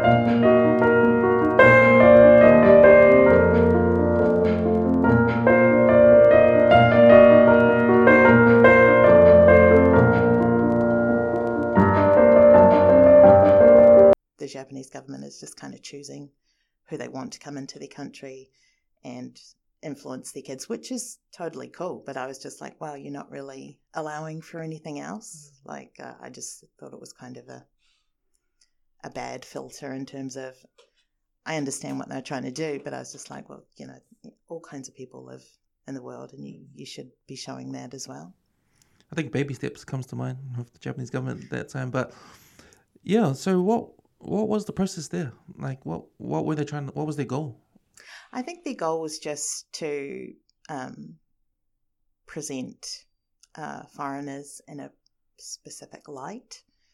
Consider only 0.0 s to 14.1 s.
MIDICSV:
0, 0, Header, 1, 2, 480
1, 0, Start_track
1, 0, Key_signature, -2, "major"
1, 0, Tempo, 788436
1, 38, Time_signature, 2, 2, 24, 8
1, 1478, Tempo, 887574
1, 2438, Tempo, 847458
1, 3398, Tempo, 786370
1, 5318, Tempo, 906344
1, 6758, Tempo, 769231
1, 7238, Tempo, 718563
1, 8307, End_track
2, 0, Start_track
2, 0, Title_t, "Upright piano"
2, 0, Program_c, 0, 0
2, 0, Control_c, 0, 64, 127
2, 24, Note_on_c, 0, 77, 68
2, 37, Note_on_c, 0, 46, 40
2, 46, Control_c, 0, 64, 0
2, 152, Control_c, 0, 64, 127
2, 156, Note_on_c, 0, 58, 34
2, 260, Note_on_c, 0, 75, 63
2, 265, Note_off_c, 0, 77, 0
2, 273, Note_on_c, 0, 66, 40
2, 342, Note_off_c, 0, 58, 0
2, 392, Note_on_c, 0, 63, 36
2, 459, Note_off_c, 0, 66, 0
2, 497, Note_on_c, 0, 70, 58
2, 499, Note_off_c, 0, 75, 0
2, 626, Note_on_c, 0, 58, 36
2, 750, Note_on_c, 0, 66, 39
2, 771, Note_off_c, 0, 63, 0
2, 819, Note_off_c, 0, 58, 0
2, 861, Note_on_c, 0, 63, 47
2, 942, Note_off_c, 0, 66, 0
2, 963, Note_off_c, 0, 46, 0
2, 968, Note_on_c, 0, 72, 85
2, 981, Note_on_c, 0, 46, 56
2, 983, Note_off_c, 0, 70, 0
2, 985, Note_off_c, 0, 63, 0
2, 999, Control_c, 0, 64, 0
2, 1096, Control_c, 0, 64, 127
2, 1104, Note_on_c, 0, 58, 43
2, 1219, Note_on_c, 0, 74, 68
2, 1221, Note_off_c, 0, 72, 0
2, 1234, Note_on_c, 0, 65, 45
2, 1301, Note_off_c, 0, 58, 0
2, 1355, Note_on_c, 0, 62, 43
2, 1430, Note_off_c, 0, 65, 0
2, 1461, Note_off_c, 0, 46, 0
2, 1468, Note_on_c, 0, 75, 73
2, 1473, Note_off_c, 0, 74, 0
2, 1479, Note_off_c, 0, 62, 0
2, 1482, Note_on_c, 0, 39, 52
2, 1489, Control_c, 0, 64, 0
2, 1585, Control_c, 0, 64, 127
2, 1586, Note_on_c, 0, 74, 68
2, 1587, Note_off_c, 0, 75, 0
2, 1595, Note_on_c, 0, 55, 39
2, 1699, Note_on_c, 0, 72, 64
2, 1706, Note_off_c, 0, 74, 0
2, 1708, Note_on_c, 0, 67, 38
2, 1781, Note_off_c, 0, 55, 0
2, 1826, Note_on_c, 0, 60, 36
2, 1901, Note_off_c, 0, 67, 0
2, 1929, Note_on_c, 0, 70, 53
2, 1938, Note_off_c, 0, 39, 0
2, 1946, Note_off_c, 0, 72, 0
2, 1946, Note_on_c, 0, 41, 43
2, 1950, Note_off_c, 0, 60, 0
2, 1960, Control_c, 0, 64, 0
2, 2067, Note_on_c, 0, 58, 34
2, 2070, Control_c, 0, 64, 127
2, 2189, Note_on_c, 0, 65, 35
2, 2266, Note_off_c, 0, 58, 0
2, 2318, Note_on_c, 0, 62, 32
2, 2386, Note_off_c, 0, 65, 0
2, 2421, Note_off_c, 0, 41, 0
2, 2427, Note_off_c, 0, 70, 0
2, 2432, Note_on_c, 0, 41, 34
2, 2437, Note_off_c, 0, 62, 0
2, 2449, Control_c, 0, 64, 0
2, 2562, Note_on_c, 0, 57, 30
2, 2565, Control_c, 0, 64, 127
2, 2693, Note_on_c, 0, 65, 30
2, 2759, Note_off_c, 0, 57, 0
2, 2803, Note_on_c, 0, 60, 31
2, 2882, Note_off_c, 0, 65, 0
2, 2908, Note_off_c, 0, 41, 0
2, 2912, Note_on_c, 0, 70, 57
2, 2924, Note_off_c, 0, 60, 0
2, 2926, Note_on_c, 0, 46, 45
2, 2936, Control_c, 0, 64, 0
2, 3037, Control_c, 0, 64, 127
2, 3040, Note_on_c, 0, 58, 36
2, 3153, Note_on_c, 0, 72, 55
2, 3154, Note_off_c, 0, 70, 0
2, 3167, Note_on_c, 0, 65, 38
2, 3230, Note_off_c, 0, 58, 0
2, 3288, Note_on_c, 0, 62, 36
2, 3354, Note_off_c, 0, 65, 0
2, 3392, Note_on_c, 0, 74, 64
2, 3394, Note_off_c, 0, 72, 0
2, 3532, Note_on_c, 0, 58, 35
2, 3646, Note_off_c, 0, 74, 0
2, 3649, Note_on_c, 0, 75, 68
2, 3662, Note_on_c, 0, 65, 37
2, 3679, Note_off_c, 0, 62, 0
2, 3727, Note_off_c, 0, 58, 0
2, 3788, Note_on_c, 0, 62, 42
2, 3851, Note_off_c, 0, 65, 0
2, 3868, Note_off_c, 0, 46, 0
2, 3892, Note_off_c, 0, 75, 0
2, 3894, Note_on_c, 0, 77, 86
2, 3901, Note_off_c, 0, 62, 0
2, 3904, Control_c, 0, 64, 0
2, 3911, Note_on_c, 0, 46, 48
2, 4001, Control_c, 0, 64, 127
2, 4012, Note_off_c, 0, 77, 0
2, 4019, Note_on_c, 0, 74, 66
2, 4028, Note_on_c, 0, 58, 39
2, 4128, Note_on_c, 0, 75, 76
2, 4133, Note_off_c, 0, 74, 0
2, 4143, Note_on_c, 0, 66, 41
2, 4208, Note_off_c, 0, 58, 0
2, 4256, Note_on_c, 0, 63, 41
2, 4324, Note_off_c, 0, 66, 0
2, 4360, Note_on_c, 0, 70, 65
2, 4364, Note_off_c, 0, 75, 0
2, 4490, Note_on_c, 0, 58, 43
2, 4612, Note_on_c, 0, 66, 43
2, 4624, Note_off_c, 0, 63, 0
2, 4670, Note_off_c, 0, 58, 0
2, 4710, Note_off_c, 0, 70, 0
2, 4723, Note_on_c, 0, 72, 69
2, 4731, Note_on_c, 0, 63, 44
2, 4789, Note_off_c, 0, 66, 0
2, 4813, Note_off_c, 0, 46, 0
2, 4833, Note_on_c, 0, 70, 73
2, 4834, Note_off_c, 0, 72, 0
2, 4838, Note_off_c, 0, 63, 0
2, 4838, Control_c, 0, 64, 0
2, 4846, Note_on_c, 0, 46, 53
2, 4953, Control_c, 0, 64, 127
2, 4963, Note_on_c, 0, 58, 38
2, 5069, Note_off_c, 0, 70, 0
2, 5073, Note_on_c, 0, 72, 73
2, 5090, Note_on_c, 0, 65, 44
2, 5149, Note_off_c, 0, 58, 0
2, 5211, Note_on_c, 0, 62, 41
2, 5278, Note_off_c, 0, 65, 0
2, 5312, Note_off_c, 0, 46, 0
2, 5316, Note_on_c, 0, 74, 65
2, 5320, Note_off_c, 0, 72, 0
2, 5327, Note_off_c, 0, 62, 0
2, 5327, Control_c, 0, 64, 0
2, 5330, Note_on_c, 0, 41, 46
2, 5419, Control_c, 0, 64, 127
2, 5444, Note_on_c, 0, 57, 35
2, 5547, Note_off_c, 0, 74, 0
2, 5549, Note_on_c, 0, 72, 59
2, 5559, Note_on_c, 0, 65, 35
2, 5625, Note_off_c, 0, 57, 0
2, 5667, Note_off_c, 0, 72, 0
2, 5670, Note_on_c, 0, 69, 53
2, 5676, Note_on_c, 0, 60, 34
2, 5745, Note_off_c, 0, 65, 0
2, 5781, Note_off_c, 0, 41, 0
2, 5789, Note_on_c, 0, 70, 54
2, 5790, Note_off_c, 0, 69, 0
2, 5793, Note_off_c, 0, 60, 0
2, 5799, Control_c, 0, 64, 0
2, 5800, Note_on_c, 0, 34, 41
2, 5884, Control_c, 0, 64, 127
2, 5916, Note_on_c, 0, 58, 32
2, 6037, Note_on_c, 0, 65, 35
2, 6108, Note_off_c, 0, 58, 0
2, 6152, Note_on_c, 0, 62, 29
2, 6229, Note_off_c, 0, 65, 0
2, 6276, Note_off_c, 0, 70, 0
2, 6401, Note_on_c, 0, 58, 29
2, 6529, Note_on_c, 0, 65, 30
2, 6549, Note_off_c, 0, 62, 0
2, 6600, Note_off_c, 0, 58, 0
2, 6649, Note_on_c, 0, 62, 30
2, 6717, Note_off_c, 0, 65, 0
2, 6742, Note_off_c, 0, 34, 0
2, 6754, Note_on_c, 0, 82, 51
2, 6759, Note_off_c, 0, 62, 0
2, 6760, Note_on_c, 0, 43, 59
2, 6769, Control_c, 0, 64, 0
2, 6859, Control_c, 0, 64, 127
2, 6882, Note_on_c, 0, 62, 45
2, 6885, Note_on_c, 0, 74, 45
2, 6953, Note_off_c, 0, 82, 0
2, 7011, Note_on_c, 0, 72, 44
2, 7017, Note_on_c, 0, 58, 42
2, 7076, Note_off_c, 0, 62, 0
2, 7078, Note_off_c, 0, 74, 0
2, 7127, Note_off_c, 0, 72, 0
2, 7132, Note_on_c, 0, 74, 48
2, 7198, Note_off_c, 0, 58, 0
2, 7224, Note_off_c, 0, 43, 0
2, 7242, Note_off_c, 0, 74, 0
2, 7243, Note_on_c, 0, 81, 50
2, 7244, Note_on_c, 0, 42, 52
2, 7247, Control_c, 0, 64, 0
2, 7340, Control_c, 0, 64, 127
2, 7362, Note_on_c, 0, 74, 47
2, 7366, Note_on_c, 0, 62, 44
2, 7430, Note_off_c, 0, 81, 0
2, 7476, Note_on_c, 0, 72, 39
2, 7480, Note_on_c, 0, 60, 41
2, 7547, Note_off_c, 0, 74, 0
2, 7549, Note_off_c, 0, 62, 0
2, 7592, Note_off_c, 0, 72, 0
2, 7593, Note_on_c, 0, 74, 54
2, 7666, Note_off_c, 0, 60, 0
2, 7700, Note_off_c, 0, 42, 0
2, 7708, Note_on_c, 0, 79, 53
2, 7710, Note_on_c, 0, 43, 56
2, 7712, Note_off_c, 0, 74, 0
2, 7722, Control_c, 0, 64, 0
2, 7834, Note_on_c, 0, 62, 44
2, 7835, Note_on_c, 0, 74, 48
2, 7837, Control_c, 0, 64, 127
2, 7904, Note_off_c, 0, 79, 0
2, 7952, Note_on_c, 0, 58, 46
2, 7955, Note_on_c, 0, 72, 42
2, 8029, Note_off_c, 0, 62, 0
2, 8030, Note_off_c, 0, 74, 0
2, 8075, Note_on_c, 0, 74, 49
2, 8077, Note_off_c, 0, 72, 0
2, 8148, Note_off_c, 0, 58, 0
2, 8197, Note_on_c, 0, 67, 47
2, 8269, Note_off_c, 0, 74, 0
2, 8307, Note_off_c, 0, 43, 0
2, 8307, Note_off_c, 0, 67, 0
2, 8307, End_track
0, 0, End_of_file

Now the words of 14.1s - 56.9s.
the Japanese government is just kind of choosing who they want to come into their country and influence their kids, which is totally cool. But I was just like, wow, you're not really allowing for anything else. Like, uh, I just thought it was kind of a a bad filter in terms of. I understand what they're trying to do, but I was just like, well, you know, all kinds of people live in the world, and you, you should be showing that as well. I think baby steps comes to mind of the Japanese government at that time. But yeah, so what what was the process there? Like what what were they trying? What was their goal? I think their goal was just to um, present uh, foreigners in a specific light.